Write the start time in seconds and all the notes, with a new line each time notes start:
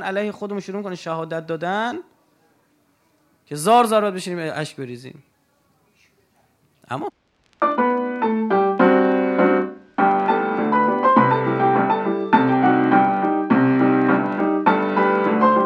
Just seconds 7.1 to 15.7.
7.62 D4 D5 D6
7.78 B3 B4 B5
8.22 A3 A4 A5
8.50 G3 G4 G5
8.79 G2 C4 D4 F#4
9.38 G2 C4 D4 F#4
9.98 G1 G2 G4 G5
10.28 B3 D4 G4 A4 A5
10.58 D2 D3
10.72 B4 B5
10.87 B3 D4 G4
11.03 C5 C6
11.16 C2 C3 B4 B5
11.31 A4 A5
11.46 G3 E4 G4
11.60 G4 G5
11.75 G1 G2
11.90 A4 A5
12.05 G3 E4 G4
12.33 C2 C3 A4 A5
12.49 G4 G5
12.62 G3 D#4 F#4 G4 F#5
12.91 G1 G2 G4 G5
13.22 G3 D#4 G4
13.50 C2 C3
13.80 G3 D#4 G4
14.08 G1 G2
14.38 G3 D#4 G4
14.66 G1 G2 A4 A5
14.96 G3 D4 G4 B4 B5
15.26 D2 D3
15.41 C5 C6
15.56 G3 D4 G4